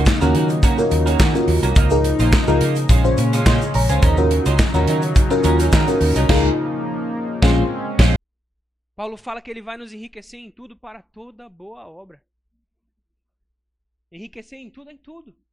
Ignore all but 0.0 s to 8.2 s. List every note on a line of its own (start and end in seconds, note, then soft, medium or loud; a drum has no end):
0.00 2.86 C#3 medium
0.00 1.74 F#3 medium
0.00 6.25 A#3 medium
0.00 1.74 D#4 loud
0.06 muted clean electric guitar stroke soft
0.06 kick loud
0.06 snare loud
0.06 clap medium
0.06 shaker medium
0.21 0.32 D#2 loud
0.21 0.33 A#3 medium
0.21 0.56 C#4 medium
0.21 0.34 C#4 medium
0.21 0.57 F4 medium
0.21 0.34 F#4 medium
0.21 0.57 F#4 medium
0.21 0.34 A#4 medium
0.21 0.57 A#4 medium
0.21 closed hi-hat soft
0.21 shaker medium
0.35 0.58 D#3 medium
0.35 0.50 A#3 medium
0.35 0.49 C#4 medium
0.35 0.49 F#4 medium
0.35 0.48 A#4 medium
0.35 closed hi-hat medium
0.49 muted clean electric guitar stroke soft
0.49 closed hi-hat medium
0.49 shaker soft
0.63 0.82 A#3 medium
0.63 0.78 C#4 medium
0.63 0.77 F#4 loud
0.63 0.77 A#4 medium
0.63 kick loud
0.63 closed hi-hat medium
0.63 shaker medium
0.78 1.13 C#4 medium
0.78 1.13 F4 medium
0.78 1.13 F#4 medium
0.78 1.13 A#4 medium
0.78 muted clean electric guitar stroke soft
0.78 shaker medium
0.91 1.15 D#2 medium
0.91 muted clean electric guitar stroke soft
0.91 closed hi-hat medium
0.91 shaker soft
1.06 1.19 A#3 medium
1.06 1.19 C#4 medium
1.06 1.19 F#4 medium
1.06 1.19 A#4 medium
1.06 closed hi-hat medium
1.06 shaker medium
1.20 1.32 D#3 loud
1.20 1.38 A#3 medium
1.20 1.34 C#4 medium
1.20 1.34 F#4 medium
1.20 1.33 A#4 medium
1.20 kick loud
1.20 snare loud
1.20 clap loud
1.20 shaker medium
1.34 1.70 C#4 medium
1.34 1.70 F4 medium
1.34 1.70 F#4 medium
1.34 1.70 A#4 medium
1.34 muted clean electric guitar stroke medium
1.34 closed hi-hat soft
1.34 shaker medium
1.48 1.60 D#2 medium
1.48 muted clean electric guitar stroke soft
1.48 open hi-hat medium
1.63 1.74 C2 medium
1.63 1.75 A#3 medium
1.63 1.76 C#4 medium
1.63 1.76 F#4 medium
1.63 1.76 A#4 medium
1.63 closed hi-hat medium
1.63 shaker medium
1.76 2.12 C#2 medium
1.76 2.89 F3 medium
1.76 1.95 A#3 medium
1.76 2.89 D#4 loud
1.76 1.91 D#4 medium
1.76 1.91 F4 medium
1.76 1.90 A#4 medium
1.76 kick loud
1.76 closed hi-hat loud
1.76 shaker medium
1.90 2.26 D#4 loud
1.90 2.26 F4 medium
1.90 2.26 G#4 medium
1.90 2.26 A#4 loud
1.90 muted clean electric guitar stroke soft
1.90 shaker medium
2.04 muted clean electric guitar stroke soft
2.04 closed hi-hat medium
2.19 2.30 A#1 medium
2.19 2.32 A#3 medium
2.19 2.32 D#4 medium
2.19 2.32 F4 medium
2.19 2.33 C5 medium
2.19 closed hi-hat medium
2.19 shaker soft
2.32 muted clean electric guitar stroke medium
2.32 kick loud
2.32 snare loud
2.32 clap medium
2.32 shaker medium
2.47 2.59 C#2 loud
2.47 2.60 A#3 medium
2.47 2.83 D#4 medium
2.47 2.60 D#4 medium
2.47 2.83 F4 medium
2.47 2.61 F4 medium
2.47 2.83 G#4 medium
2.47 2.83 A#4 loud
2.47 2.61 A#4 medium
2.47 shaker medium
2.61 2.84 C#3 medium
2.61 2.76 A#3 medium
2.61 2.76 D#4 medium
2.61 2.76 F4 medium
2.61 2.75 A#4 medium
2.61 closed hi-hat medium
2.75 muted clean electric guitar stroke soft
2.75 closed hi-hat medium
2.75 shaker medium
2.89 3.13 A#1 loud
2.89 4.01 C#3 medium
2.89 4.01 G#3 medium
2.89 3.08 G#3 medium
2.89 4.01 C#4 loud
2.89 3.04 C#4 medium
2.89 3.04 F4 loud
2.89 3.03 C5 loud
2.89 kick loud
2.89 closed hi-hat loud
2.89 shaker medium
3.04 3.39 C#4 medium
3.04 3.39 F4 medium
3.04 3.40 G#4 medium
3.04 3.18 C5 loud
3.04 muted clean electric guitar stroke soft
3.04 shaker soft
3.17 3.41 A#2 medium
3.17 muted clean electric guitar stroke medium
3.17 closed hi-hat medium
3.17 shaker soft
3.33 3.45 G#3 medium
3.33 3.45 C#4 medium
3.33 3.46 F4 medium
3.33 3.46 C5 medium
3.33 closed hi-hat medium
3.33 shaker medium
3.46 3.59 A#2 loud
3.46 3.65 G#3 loud
3.46 3.61 C#4 medium
3.46 3.61 F4 medium
3.46 3.60 C5 medium
3.46 3.74 D#5 medium
3.46 3.73 C6 medium
3.46 kick loud
3.46 snare loud
3.46 clap loud
3.46 shaker medium
3.61 muted clean electric guitar stroke medium
3.61 closed hi-hat soft
3.61 shaker medium
3.74 3.87 A#1 loud
3.74 3.89 C#5 medium
3.74 3.89 A#5 medium
3.74 muted clean electric guitar stroke soft
3.74 open hi-hat medium
3.89 4.00 C#2 medium
3.89 4.02 G#3 medium
3.89 4.02 C#4 medium
3.89 4.03 F4 medium
3.89 4.03 C5 medium
3.89 4.17 C5 medium
3.89 4.16 G#5 medium
3.89 closed hi-hat medium
3.89 shaker soft
4.02 4.38 D#2 medium
4.02 7.39 C#3 medium
4.02 4.21 F#3 medium
4.02 6.27 F#3 medium
4.02 4.18 C#4 loud
4.02 7.39 D#4 loud
4.02 4.17 D#4 loud
4.02 4.17 A#4 loud
4.02 kick loud
4.02 closed hi-hat medium
4.02 shaker medium
4.17 4.53 C#4 medium
4.17 4.53 F4 medium
4.17 4.53 F#4 medium
4.17 4.53 A#4 loud
4.17 muted clean electric guitar stroke soft
4.17 shaker medium
4.31 muted clean electric guitar stroke soft
4.31 closed hi-hat medium
4.46 4.57 C#2 loud
4.46 4.58 F#3 medium
4.46 4.59 C#4 medium
4.46 4.59 D#4 medium
4.46 4.59 C5 medium
4.46 closed hi-hat medium
4.46 shaker soft
4.58 muted clean electric guitar stroke soft
4.58 kick loud
4.58 snare loud
4.58 clap medium
4.58 shaker medium
4.74 4.85 D#2 loud
4.74 4.86 F#3 medium
4.74 5.09 C#4 medium
4.74 4.87 C#4 medium
4.74 4.87 D#4 medium
4.74 5.09 F4 medium
4.74 5.09 F#4 medium
4.74 4.87 A#4 medium
4.74 5.10 A#4 medium
4.74 closed hi-hat soft
4.74 shaker medium
4.87 5.11 D#3 medium
4.87 5.02 F#3 medium
4.87 5.02 C#4 medium
4.87 5.02 D#4 medium
4.87 5.01 A#4 medium
4.87 closed hi-hat medium
5.02 muted clean electric guitar stroke soft
5.02 closed hi-hat medium
5.02 shaker soft
5.16 muted clean electric guitar stroke soft
5.16 kick loud
5.16 closed hi-hat medium
5.16 shaker medium
5.30 5.66 C#4 loud
5.30 5.66 F4 medium
5.30 5.66 F#4 medium
5.30 5.66 A#4 loud
5.30 muted clean electric guitar stroke medium
5.30 shaker medium
5.43 5.68 D#2 medium
5.43 5.59 F#3 medium
5.43 5.59 C#4 medium
5.43 5.58 D#4 loud
5.43 5.58 A#4 medium
5.43 closed hi-hat medium
5.43 shaker soft
5.59 5.71 F#3 medium
5.59 5.72 C#4 medium
5.59 5.72 D#4 medium
5.59 5.72 A#4 medium
5.59 closed hi-hat medium
5.59 shaker medium
5.72 5.85 D#3 loud
5.72 5.91 F#3 medium
5.72 5.87 C#4 medium
5.72 5.87 D#4 medium
5.72 5.86 A#4 medium
5.72 kick loud
5.72 snare loud
5.72 clap medium
5.72 shaker medium
5.87 6.22 C#4 medium
5.87 6.23 F4 medium
5.87 6.23 F#4 medium
5.87 6.23 A#4 loud
5.87 muted clean electric guitar stroke medium
5.87 closed hi-hat soft
5.87 shaker medium
6.01 6.13 D#2 loud
6.01 muted clean electric guitar stroke soft
6.01 open hi-hat medium
6.15 6.27 C2 medium
6.15 6.29 F#3 medium
6.15 6.29 C#4 medium
6.15 6.28 D#4 medium
6.15 6.29 A#4 medium
6.15 closed hi-hat medium
6.15 shaker medium
6.29 6.49 C#2 loud
6.29 7.41 F3 medium
6.29 6.49 G#3 loud
6.29 8.16 A#3 medium
6.29 6.49 D#4 loud
6.29 6.49 F4 loud
6.29 6.49 G#4 loud
6.29 6.49 A#4 loud
6.29 kick loud
6.29 snare loud
6.29 crash medium
7.42 7.62 A#1 loud
7.42 7.62 G#3 loud
7.42 8.16 G#3 medium
7.42 8.16 C4 medium
7.42 7.62 C#4 loud
7.42 8.16 C#4 medium
7.42 7.62 C#4 loud
7.42 7.62 F4 loud
7.42 7.62 G#4 loud
7.42 7.62 C5 medium
7.42 7.63 C5 loud
7.42 kick loud
7.42 snare loud
7.99 8.16 A#1 loud
7.99 8.16 G#3 loud
7.99 8.16 C#4 loud
7.99 8.16 F4 medium
7.99 8.16 C5 medium
7.99 kick loud
7.99 snare loud
7.99 crash medium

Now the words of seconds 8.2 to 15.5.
Paulo fala que ele vai nos enriquecer em tudo para toda boa obra. Enriquecer em tudo, em tudo.